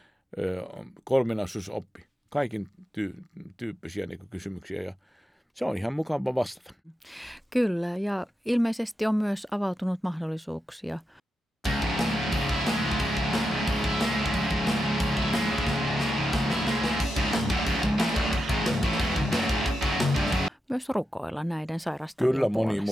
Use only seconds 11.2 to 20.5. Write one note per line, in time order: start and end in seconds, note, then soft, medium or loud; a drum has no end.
11.64 11.81 C#1 medium
11.64 13.00 C#2 medium
11.64 kick medium
11.64 open hi-hat soft
11.81 11.97 C#1 medium
11.81 12.15 G#2 medium
11.81 kick medium
11.97 12.30 C#1 medium
11.97 12.34 C#3 medium
11.97 snare loud
11.97 open hi-hat soft
12.17 13.00 G#2 medium
12.32 12.64 C#1 medium
12.32 12.85 C#3 medium
12.32 kick medium
12.32 open hi-hat soft
12.49 13.85 E4 medium
12.49 kick medium
12.66 12.82 C#1 medium
12.66 14.02 G#3 medium
12.66 snare loud
12.66 open hi-hat medium
12.82 12.99 C#1 medium
12.82 13.34 C#3 medium
12.91 kick medium
12.99 13.31 C#1 medium
12.99 14.34 C#2 medium
12.99 kick medium
12.99 open hi-hat soft
13.17 13.51 G#2 medium
13.17 kick medium
13.32 13.48 C#1 medium
13.32 13.69 C#3 medium
13.32 snare medium
13.32 open hi-hat soft
13.50 13.66 C#1 medium
13.50 14.35 G#2 medium
13.67 13.83 C#1 medium
13.67 14.18 C#3 medium
13.67 kick medium
13.67 open hi-hat soft
13.84 13.99 C#1 medium
13.84 15.17 E4 medium
13.84 kick medium
14.00 14.16 C#2 medium
14.00 15.34 G#3 medium
14.00 snare loud
14.00 open hi-hat medium
14.16 14.32 C#1 medium
14.16 14.68 C#3 medium
14.26 kick medium
14.34 14.49 C#1 medium
14.34 15.66 C#2 medium
14.34 kick medium
14.34 open hi-hat soft
14.51 14.64 C#1 medium
14.51 14.83 G#2 medium
14.51 kick medium
14.65 14.97 C#1 medium
14.65 15.00 C#3 medium
14.65 snare medium
14.65 open hi-hat soft
14.84 15.67 G#2 medium
15.00 15.32 C#1 medium
15.00 15.49 C#3 medium
15.00 kick loud
15.00 open hi-hat soft
15.17 16.00 E4 medium
15.17 kick medium
15.33 15.48 C#1 medium
15.33 16.17 G#3 medium
15.33 snare loud
15.33 open hi-hat medium
15.49 15.65 C#1 medium
15.49 15.99 C#3 medium
15.58 kick medium
15.66 15.98 C#1 medium
15.66 16.50 C#2 medium
15.66 kick medium
15.66 snare soft
15.84 16.16 G#2 medium
16.00 16.16 C#1 medium
16.00 16.33 C#3 medium
16.00 snare medium
16.17 16.32 C#1 medium
16.17 17.00 G#2 medium
16.33 16.49 C#1 medium
16.33 16.82 C#3 medium
16.33 kick loud
16.33 snare medium
16.50 16.65 C#1 medium
16.50 17.00 E4 medium
16.50 snare medium
16.66 16.81 C#2 medium
16.66 17.00 G#3 medium
16.66 snare medium
16.82 16.98 C#1 medium
16.82 17.00 C#3 medium
16.82 snare medium
17.00 kick loud
17.00 crash loud
17.00 crash medium
17.16 17.32 C#1 medium
17.16 17.33 C#2 medium
17.16 17.33 G#2 medium
17.16 17.33 C#3 medium
17.16 kick loud
17.16 crash medium
17.33 17.48 C#1 medium
17.33 17.47 C#2 medium
17.33 17.47 G#2 medium
17.33 snare loud
17.33 crash medium
17.49 17.65 D1 medium
17.49 17.66 D2 medium
17.49 17.66 A2 medium
17.49 17.66 D3 loud
17.49 kick loud
17.49 crash medium
17.66 17.82 C#1 medium
17.66 17.81 C#2 medium
17.66 17.82 G#2 medium
17.66 17.83 C#3 medium
17.66 kick loud
17.66 crash medium
17.83 17.99 C#1 medium
17.83 17.96 C#2 medium
17.83 17.96 G#2 medium
17.83 kick medium
17.83 crash medium
17.98 18.15 A1 medium
17.98 18.15 A2 loud
17.98 18.15 E3 loud
17.98 18.15 A3 loud
17.98 snare loud
17.98 crash medium
18.15 18.32 D1 medium
18.15 18.32 D2 medium
18.15 18.32 A2 loud
18.15 18.32 D3 medium
18.15 kick loud
18.15 crash medium
18.33 kick medium
18.33 crash medium
18.49 18.65 G#1 medium
18.49 18.65 G#2 medium
18.49 18.66 D#3 medium
18.49 18.66 G#3 loud
18.49 kick loud
18.49 crash medium
18.66 18.82 C#1 medium
18.66 18.79 C#2 medium
18.66 18.79 G#2 medium
18.66 snare loud
18.66 crash medium
18.83 18.98 A1 medium
18.83 18.98 A2 medium
18.83 18.98 E3 loud
18.83 18.99 A3 medium
18.83 kick loud
18.83 crash medium
18.92 snare soft
18.99 19.15 E1 medium
18.99 19.15 E2 medium
18.99 19.15 B2 medium
18.99 19.15 E3 loud
18.99 kick loud
18.99 crash medium
19.15 19.31 C#1 medium
19.15 19.29 C#2 medium
19.15 19.30 G#2 medium
19.15 kick medium
19.15 crash medium
19.31 19.48 F#1 medium
19.31 19.48 F#2 loud
19.31 19.48 C#3 loud
19.31 19.48 F#3 loud
19.31 snare loud
19.31 crash medium
19.49 19.64 C#1 medium
19.49 19.65 C#2 medium
19.49 19.65 G#2 loud
19.49 19.65 C#3 loud
19.49 kick loud
19.49 crash medium
19.66 kick medium
19.66 crash medium
19.82 19.97 F#1 loud
19.82 19.97 F#2 medium
19.82 19.98 C#3 loud
19.82 19.98 F#3 loud
19.82 kick medium
19.82 crash medium
19.98 20.14 F#1 medium
19.98 20.12 F#2 medium
19.98 20.12 C#3 medium
19.98 snare loud
19.98 crash medium
20.09 snare soft
20.15 20.31 G1 medium
20.15 20.30 G2 medium
20.15 20.31 D3 loud
20.15 20.31 G3 medium
20.15 kick loud
20.15 crash medium
20.26 snare soft
20.31 20.47 F#1 medium
20.31 20.46 F#2 medium
20.31 20.47 C#3 medium
20.31 20.48 F#3 loud
20.31 kick loud
20.31 crash medium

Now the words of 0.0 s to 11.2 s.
öö, kolminaisuusoppi. Kaikin tyy- tyyppisiä niin kysymyksiä ja se on ihan mukava vastata. Kyllä, ja ilmeisesti on myös avautunut mahdollisuuksia